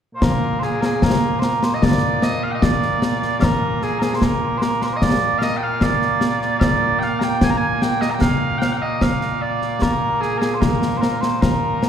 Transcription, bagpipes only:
0.15 A#2 A#3 C5
0.23 A#4
0.59 G#4 C5
0.81 G#4 A#4
1.04 A#4
1.40 C5
1.44 A#4
1.64 C5
1.74 D#5
1.83 D5
2.23 D#5
2.43 F5
2.51 D#5 G5
2.63 D5
3.41 A#4 F5
3.83 G#4
3.99 G#4 A#4
4.15 C5
4.23 A#4
4.58 C5
4.62 A#4
4.82 A#4 C5
4.93 C5 D#5
5.03 D5
5.38 F5
5.43 D#5
5.57 G5
5.63 F5
5.83 D5
6.60 D5 F5
6.99 G5
7.03 F5
7.19 A#5
7.23 G5
7.43 G#5
7.50 A#5
7.57 G#5
7.82 G5
8.01 D#5
8.10 A#5
8.14 G5
8.21 F5
8.58 F5 G5
8.72 G5
8.77 F5
8.82 D#5
9.02 F5
9.42 D5
9.82 A#4
10.21 G#4
10.38 G#4 A#4
10.54 C5
10.61 A#4
10.97 C5
11.01 A#4
11.21 C5
11.42 A#4

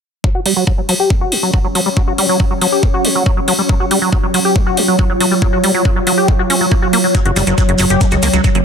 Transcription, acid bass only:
0.24 F#3
0.35 F#4
0.46 G3
0.56 F#3
0.67 F#3
0.78 F#3
0.89 F#3
1.00 G4
1.10 G3
1.21 F#4
1.32 F#3
1.43 F#3
1.54 F#3
1.64 F#3
1.75 F#3
1.86 G3
1.97 F#3
2.07 F#4
2.18 G3
2.29 F#3
2.40 F#3
2.51 F#3
2.61 F#3
2.72 G4
2.83 G3
2.94 F#4
3.05 F#3
3.15 F#3
3.26 F#3
3.37 F#3
3.48 F#3
3.59 G3
3.69 F#3
3.80 F#4
3.91 G3
4.02 F#3
4.12 F#3
4.23 F#3
4.34 F#3
4.45 G4
4.56 G3
4.66 F#4
4.77 F#3
4.88 F#3
4.99 F#3
5.10 F#3
5.20 F#3
5.31 G3
5.42 F#3
5.53 F#4
5.64 G3
5.74 F#3
5.85 F#3
5.96 F#3
6.07 F#3
6.18 G4
6.28 G3
6.39 F#4
6.50 C#4
6.61 F#3
6.71 A#3
6.82 F#4
6.93 A#3
7.04 F#3
7.15 F#3
7.25 F#4
7.36 G3
7.47 F#3
7.58 F#3
7.69 F#3
7.79 F#3
7.90 G4
8.01 G3
8.12 F#4
8.23 A#3
8.33 F#3
8.44 F#3
8.55 F#3

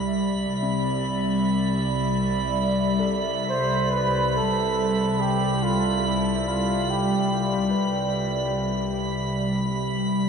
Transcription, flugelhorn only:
3.50 C5
3.90 B4
4.37 A4
5.20 G4
5.63 F4
6.06 E4
6.48 F4
6.90 G4

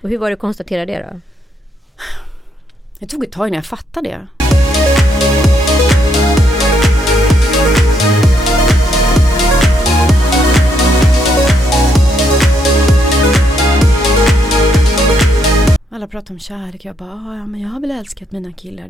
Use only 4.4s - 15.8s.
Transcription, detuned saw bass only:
4.51 C#2
4.74 C#2
4.86 C#2
4.98 C#2
5.21 C#2
5.44 C#2
5.67 C#2
5.79 C#2
5.91 C#2
6.14 C#2
6.37 G#1
6.60 G#1
6.72 G#1
6.84 G#1
7.07 G#1
7.30 G#1
7.54 G#1
7.65 G#1
7.77 G#1
8.00 G#2
8.23 D#1
8.46 D#1
8.58 D#1
8.70 D#1
8.93 D#1
9.16 D#1
9.39 D#1
9.51 D#1
9.63 D#1
9.86 D#2
10.09 B1
10.33 B1
10.44 B1
10.56 B1
10.79 B1
11.02 B1
11.26 B1
11.37 B1
11.49 B1
11.72 B1
11.95 C#2
12.19 C#2
12.30 C#2
12.42 C#2
12.65 C#2
12.88 C#2
13.12 C#2
13.23 C#2
13.35 C#2
13.58 C#2
13.81 G#1
14.05 G#1
14.16 G#1
14.28 G#1
14.51 G#1
14.74 G#1
14.98 G#1
15.09 G#1
15.21 G#1
15.44 G#1
15.67 D#1

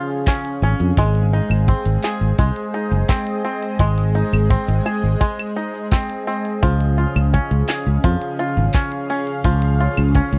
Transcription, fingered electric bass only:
0.62 G#1
0.80 F2
0.97 G#1
1.50 G#1
1.86 G#1
2.21 G#1
2.38 C2
2.91 F#1
3.79 G#1
4.33 G#1
4.68 G#1
5.03 G#1
6.63 C#2
7.16 C#2
7.51 C#2
7.86 C#2
8.04 F2
8.57 G#1
9.44 C#2
9.98 C#2
10.33 C#2

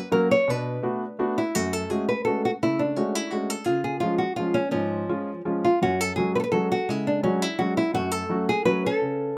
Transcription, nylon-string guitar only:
Already playing: B4
0.12 A#4
0.31 C#5
0.50 D4 B4
1.38 E4
1.55 A3 F#4
1.73 A4
1.90 G#4
2.09 B4
2.25 A4
2.45 F#4
2.63 A3 E4
2.79 D4
2.96 C#4
3.15 E4
3.30 F#4
3.50 A4
3.64 F4 G#4
3.84 G#4
4.00 F4
4.18 F#4
4.36 F4
4.54 C#4
4.71 F3 C#4
5.65 F4
5.83 C#4 F#4
6.01 A4
6.16 G#4
6.35 B4
6.40 A4 B4
6.52 A4
6.72 F#4
6.89 G#3 E4
7.07 D4
7.24 C#4
7.42 E4
7.59 F#4
7.77 E4
7.94 A3 F#4
8.11 A4
8.49 G#4
8.65 B4
8.86 C#4 A4

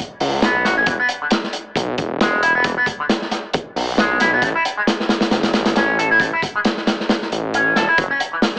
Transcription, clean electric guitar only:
0.43 B3
0.65 F#4
0.78 C#4
0.87 E3
1.00 B3
1.22 D3
2.21 G#3
2.43 E4
2.55 B3
2.65 E3
2.78 B3
3.00 D3
3.99 G#3
4.21 E4
4.33 B3
4.43 A3
4.55 E4
4.77 G#3
5.76 C#4
5.99 A4
6.11 E4
6.21 A3
6.33 E4
6.56 G#3
7.54 C#4
7.76 A4
7.89 E4
7.99 F#3
8.11 C#4
8.33 E3

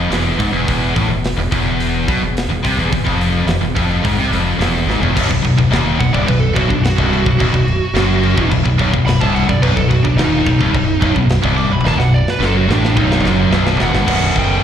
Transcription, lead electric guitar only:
6.00 F#5
6.14 D5
6.26 B4
6.40 A4
6.54 F#4
6.69 D4
6.83 F#4
9.06 B5
9.21 A5
9.35 F#5
9.49 D5
9.62 B4
9.76 A4
9.89 F#4
10.03 D4
10.18 D#4
11.57 D6
11.72 B5
11.87 A5
11.99 F#5
12.14 D5
12.30 B4
12.45 A4
12.57 F#4
12.72 D4
12.98 D#4
13.83 F#5
14.39 G5

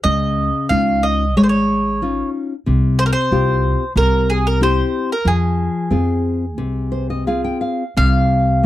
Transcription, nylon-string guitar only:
0.04 C#3
0.70 C#4 D#4 F4
1.37 G#3
2.02 C#4 D#4 F4
2.66 C3
3.32 C4 F4 G4
3.96 C3
4.61 C4 E4 G4
5.25 F3
5.90 C4 F4 G#4
6.58 C3
6.92 C5
7.10 D#5
7.27 C4 F4 G#4 F5
7.44 G5
7.61 F5
7.97 C3

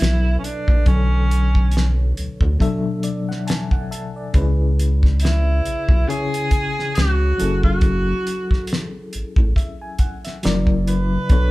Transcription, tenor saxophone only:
Already playing: E4
0.38 C#4
0.44 D4
0.88 C#4
5.22 E4
6.08 G#4
6.95 F#4
7.64 F#4
10.88 B4

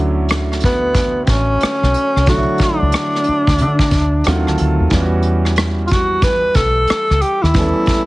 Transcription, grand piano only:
Already playing: D3 F#3 A3 C#4 E4
2.26 D3 F#3 A3 C#5
2.31 D4
2.37 E4
4.26 D#3 F#3 A3 C4 F4 F#5
4.47 A5
4.60 A5
4.90 E3 G3 B3 C#4
4.95 F4
5.02 F#4
7.54 E3 G3 B3
7.58 C#4 A4

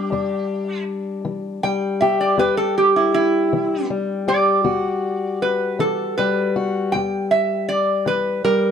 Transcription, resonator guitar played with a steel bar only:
Already playing: G4
1.63 G5
2.01 E5
2.21 D5
2.39 B4
2.57 A4
2.78 G4
2.96 E4
3.14 E4
4.28 D5
5.42 B4
5.80 A4
6.18 B4
6.92 G5
7.31 E5
7.69 D5
8.07 B4
8.45 A#4

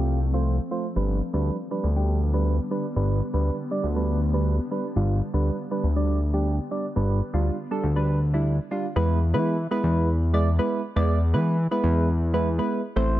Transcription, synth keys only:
Already playing: A3 F4 G4
0.33 A3 F4 C5
0.71 A3 F4 C5
0.96 G3 D4 B4
1.33 G3 D4 B4
1.71 G3 D4 B4
1.96 G3 D4 G4
2.33 G3 D4 B4
2.71 G3 D4 B4
2.96 G3 D4 B4
3.33 G3 D4 B4
3.71 G3 D4 D5
3.96 G3 D4 B4
4.33 G3 D4 B4
4.71 G3 D4 B4
4.96 G3 D4 F4
5.33 G3 D4 B4
5.71 G3 D4 B4
5.96 G3 D4 D5
6.33 G3 D4 G4
6.71 G3 D4 D5
6.96 G3 D4 B4
7.33 G3 D4 F4
7.71 G3 D4 A4
7.96 G3 D4 B4
8.33 G3 D4 E4
8.71 G3 D4 F4
8.96 G#3 B3 E4 B4
9.33 G#3 B3 E4 B4
9.71 G#3 B3 E4 B4
10.33 G#3 B3 E4 D5
10.58 G#3 B3 E4 B4
10.96 G#3 B3 E4 D5
11.33 G#3 B3 E4 B4
11.71 G#3 B3 E4 B4
12.33 G#3 B3 E4 B4
12.58 G#3 B3 E4 B4
12.96 A3 C4 E4 C5

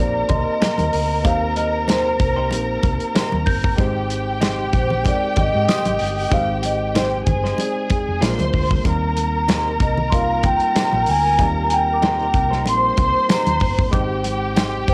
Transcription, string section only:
Already playing: A#4 A#5
3.78 G4 G5
7.27 G#4 G#5
8.22 C5 C6
8.87 A#4 A#5
12.66 C5 C6
13.93 G4 G5

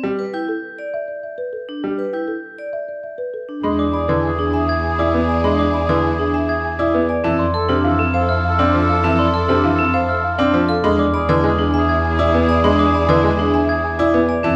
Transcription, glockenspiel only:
0.34 G6
2.14 G6
3.79 D6
4.09 G#6
4.69 G#6
4.99 D6
5.59 D6
5.89 G#6
6.49 G#6
6.79 D6
7.39 C6
7.69 F6
8.29 F6
8.59 D6
9.19 C6
9.49 F6
10.09 F6
10.39 D6
10.99 D6
11.29 G#6
11.89 G#6
12.19 D6
12.79 D6
13.09 G#6
13.69 G#6
13.99 D6

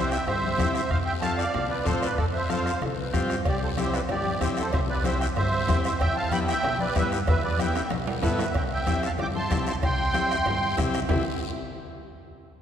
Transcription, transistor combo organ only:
Already playing: C4 E4 G4
0.58 C4 E4 G4
1.21 C4 F4 A4
1.85 C4 F4 C5
2.49 C4 F4 A4
3.13 C4 F4 G4
3.78 C4 E4 G4
4.41 C4 E4 G4
5.03 C4 E4 G4
5.68 C4 E4 G4
6.32 B3 E4 G4
6.95 B3 E4 G4
7.59 B3 E4 G4
8.22 B3 E4 A4
8.86 C4 E4 G4
9.50 C4 E4 G4
10.13 C4 E4 G4
10.77 C4 E4 G4
11.09 C4 E4 G4

